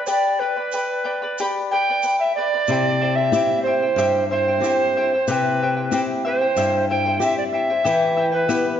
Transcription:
0.07 charango G4 B4 D5 G5 B5, recorder D5, shaker
0.39 recorder B4, charango B4 D5 G5 B5
0.56 charango B4 D5 B5
0.72 charango B4 D5 G5 B5, shaker
1.04 charango B4 D5 G5 B5
1.22 charango B4 D5 B5
1.38 charango G4 B4 D5 G5 B5, shaker
1.71 charango B4 D5 G5 B5, recorder G5
1.89 charango B4 D5 B5
2.03 charango B4 D5 G5 B5, shaker
2.20 recorder E5
2.35 charango B4 D5 G5 B5, recorder D5
2.54 charango B4 D5 B5
2.68 nylon-string guitar C3, charango E4 G4 C5 E5 G5, shaker
3.01 charango E4 C5 E5 G5
3.16 charango E4 C5 G5, recorder E5
3.32 nylon-string guitar C4 E4 G4, charango E4 C5 E5 G5, shaker
3.63 charango E4 E5, recorder C5
3.67 charango C5 G5
3.82 charango E4 C5 G5
3.96 nylon-string guitar G2, charango E4 G4 C5 E5 G5, shaker
4.29 charango E4 C5 E5 G5, recorder C5
4.48 charango E4 C5 G5
4.60 nylon-string guitar C4 E4 G4, charango E5, shaker
4.65 charango E4 C5 G5
4.96 charango E4 C5 E5 G5
5.14 charango E4 C5 G5
5.28 nylon-string guitar C3, charango E4 G4 E5 G5, recorder B4, shaker
5.62 charango E4 C5 E5 G5
5.77 charango E4 C5 G5
5.91 nylon-string guitar C4 E4 G4, charango E4 C5 E5 G5, shaker
6.25 charango E4 C5 E5 G5, recorder C5
6.41 charango E4 C5 G5
6.56 nylon-string guitar G2, charango E4 G4 C5 E5 G5, shaker
6.90 charango E4 C5 E5 G5, recorder G5
7.06 charango E4 C5 G5
7.19 nylon-string guitar C4 E4 G4, charango E4 C5 E5 G5, recorder E5, shaker
7.38 recorder D5
7.51 charango E4 C5 E5 G5, recorder E5
7.70 charango E4 C5 G5
7.84 nylon-string guitar E3, charango E4 G4 B4 E5 G5, shaker
8.17 charango E4 B4 E5 G5
8.32 charango E4 B4 G5, recorder B4
8.48 nylon-string guitar B3 E4 G4, charango E4 B4 E5 G5, shaker

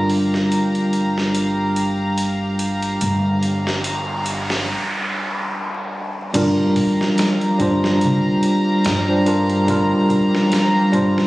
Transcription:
Already playing: upright bass G1, tine electric piano G3 D4 F4 A#4, violin section G4 F5 A#5
0.10 open hi-hat
0.34 snare
0.52 closed hi-hat
0.75 closed hi-hat
0.93 closed hi-hat
1.18 snare
1.35 closed hi-hat
1.76 closed hi-hat
2.18 closed hi-hat
2.59 closed hi-hat
2.82 closed hi-hat
3.01 upright bass G1, closed hi-hat, noise sweep
3.43 closed hi-hat
3.67 snare
3.84 closed hi-hat
4.26 closed hi-hat
4.50 snare
6.34 upright bass G1, tine electric piano G3 D4 F4 A#4, violin section G4 F5 A#5, kick, closed hi-hat, crash
6.76 kick, open hi-hat
7.01 snare
7.18 snare, closed hi-hat
7.41 closed hi-hat
7.59 upright bass G1, tine electric piano G3 D4 F4 C5, kick, closed hi-hat
7.84 snare
8.01 upright bass D2, closed hi-hat
8.43 closed hi-hat
8.85 upright bass G2, snare, closed hi-hat
9.08 tine electric piano G3 D4 F4 C5
9.26 tine electric piano G3 D4 F4 A#4, closed hi-hat
9.49 closed hi-hat
9.68 upright bass G1, tine electric piano G3 D4 F4 A#4, kick, closed hi-hat
10.10 kick, closed hi-hat
10.35 snare
10.52 snare, closed hi-hat
10.92 upright bass G1, tine electric piano G3 D4 F4 C5, kick, closed hi-hat
11.18 snare

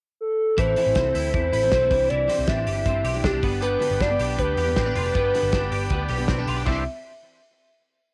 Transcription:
0.21 soft synth lead A4
0.58 picked electric bass A1, steel-string acoustic guitar A2 E3 A3 C4 E4 A4, clean electric guitar E3, soft synth lead C5, kick, closed hi-hat
0.76 steel-string acoustic guitar A2 E3 A3 C4 E4 A4, clean electric guitar E3, open hi-hat
0.86 picked electric bass A1
0.95 picked electric bass C2, clean electric guitar C4, kick, snare, closed hi-hat
1.05 steel-string acoustic guitar A3 C4 E4 A4
1.15 picked electric bass D2, clean electric guitar E4, open hi-hat
1.33 picked electric bass E2, clean electric guitar E3, steel-string acoustic guitar A3 C4 E4 A4, soft synth lead C5, kick, closed hi-hat
1.53 picked electric bass A1, clean electric guitar E4, open hi-hat
1.63 steel-string acoustic guitar A2 E3 A3 C4 E4 A4
1.72 picked electric bass B1, clean electric guitar C4, kick, snare, closed hi-hat
1.81 steel-string acoustic guitar A2 E3 A3 C4 E4 A4
1.90 picked electric bass C2, steel-string acoustic guitar C3 G3 D4 E4 G4, clean electric guitar E3, kick, open hi-hat
2.09 picked electric bass C2, clean electric guitar E3, soft synth lead D5, closed hi-hat
2.28 steel-string acoustic guitar C3 G3 D4 E4 G4, clean electric guitar C4, open hi-hat
2.39 picked electric bass C2
2.47 picked electric bass A1, clean electric guitar D4, soft synth lead E5, kick, snare, closed hi-hat
2.56 steel-string acoustic guitar D4 E4 G4
2.65 picked electric bass G1, clean electric guitar G4, soft synth lead E5, open hi-hat
2.86 picked electric bass G1, steel-string acoustic guitar G3 D4 E4 G4, clean electric guitar C4, kick, closed hi-hat
3.04 picked electric bass B1, clean electric guitar G4, open hi-hat
3.14 steel-string acoustic guitar C3 G3 D4 E4 G4
3.24 picked electric bass C2, clean electric guitar D4, soft synth lead G4, kick, snare, closed hi-hat
3.32 steel-string acoustic guitar C3 G3 D4 E4 G4
3.42 picked electric bass G1, steel-string acoustic guitar G2 D3 G3 B3 D4 G4, clean electric guitar B3, kick, open hi-hat
3.61 clean electric guitar B3, transistor combo organ D4 G4 B4, soft synth lead B4, closed hi-hat
3.79 steel-string acoustic guitar G2 D3 G3 B3 D4 G4, clean electric guitar B3, open hi-hat
3.91 picked electric bass G1
4.00 picked electric bass G1, clean electric guitar D4, soft synth lead D5, kick, snare, closed hi-hat
4.09 steel-string acoustic guitar G3 B3 D4 G4
4.19 picked electric bass B1, clean electric guitar G4, open hi-hat
4.37 picked electric bass D2, steel-string acoustic guitar G3 B3 D4 G4, clean electric guitar B3, soft synth lead B4, kick, closed hi-hat
4.57 picked electric bass E2, clean electric guitar G4, open hi-hat
4.65 steel-string acoustic guitar G2 D3 G3 B3 D4 G4
4.76 picked electric bass A1, clean electric guitar C4, kick, snare, closed hi-hat
4.85 steel-string acoustic guitar G2 D3 G3 B3 D4 G4, clean electric guitar D4
4.95 picked electric bass F1, clean electric guitar F4, open hi-hat
5.06 clean electric guitar G4
5.14 picked electric bass G1, steel-string acoustic guitar G2 D3 G3 B3 D4 G4, clean electric guitar B3, kick, closed hi-hat
5.33 steel-string acoustic guitar G2 D3 G3 B3 D4 G4, clean electric guitar B3, open hi-hat
5.43 picked electric bass G1
5.52 picked electric bass G1, clean electric guitar D4, kick, snare, closed hi-hat
5.62 steel-string acoustic guitar G3 B3 D4 G4
5.71 picked electric bass G1, clean electric guitar G4, open hi-hat
5.89 picked electric bass D2, steel-string acoustic guitar G3 B3 D4 G4, clean electric guitar B3, kick, closed hi-hat
6.08 picked electric bass B1, clean electric guitar G4, open hi-hat
6.18 steel-string acoustic guitar G2 D3 G3 B3 D4 G4
6.28 picked electric bass B1, clean electric guitar C4, kick, snare, closed hi-hat
6.37 steel-string acoustic guitar G2 D3 G3 B3 D4 G4, clean electric guitar D4
6.47 picked electric bass B1, clean electric guitar F4, open hi-hat
6.57 clean electric guitar G4
6.65 picked electric bass C2, steel-string acoustic guitar C3 G3 D4 E4 G4, clean electric guitar E3 C4 D4 G4, transistor combo organ D4 E4 C5, soft synth lead E5, kick, crash

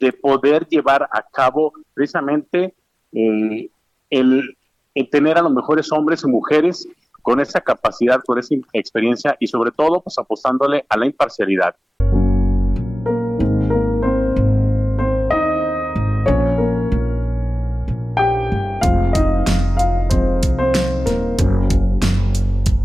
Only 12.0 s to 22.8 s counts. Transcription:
Already playing: upright bass F#1, upright piano A#3 C#4 A#4 C#5
12.12 upright piano F#3 A#3 C#4
12.76 upright bass A#1
13.06 upright piano A#3 A#4
13.38 upright bass G#1, upright piano D#3 G#3 C4
13.70 upright piano A#3 A#4
14.02 upright piano C4 C5
14.36 upright bass G#1
14.99 upright piano C4 C5
15.30 upright bass D#2, upright piano D#4 D#5
15.96 upright bass G#1
16.26 upright bass A#1, upright piano F3 A#3 C#4 C#5
16.58 upright piano A#3 A#4
16.92 upright bass A#1
17.88 upright bass A#1
18.17 upright piano G4 G5
18.52 upright bass G1
18.81 upright bass F1, upright piano F3 G#3 C4 F4 F5, kick, closed hi-hat
19.13 upright piano D#4 D#5, kick, closed hi-hat
19.47 upright bass F1, snare, closed hi-hat
19.77 upright piano F4 F5, closed hi-hat
20.10 upright piano F3 G#3 C4 C5, kick, closed hi-hat
20.43 upright bass C2, kick, closed hi-hat
20.59 upright piano C4 C5
20.75 snare, closed hi-hat
21.06 upright bass D#1, upright piano A#3 A#4, snare, closed hi-hat
21.38 upright bass F#1, upright piano F#3 A#3 C#4, kick, closed hi-hat
21.70 kick, closed hi-hat
22.02 upright bass F#1, snare, closed hi-hat
22.35 closed hi-hat
22.66 kick, closed hi-hat

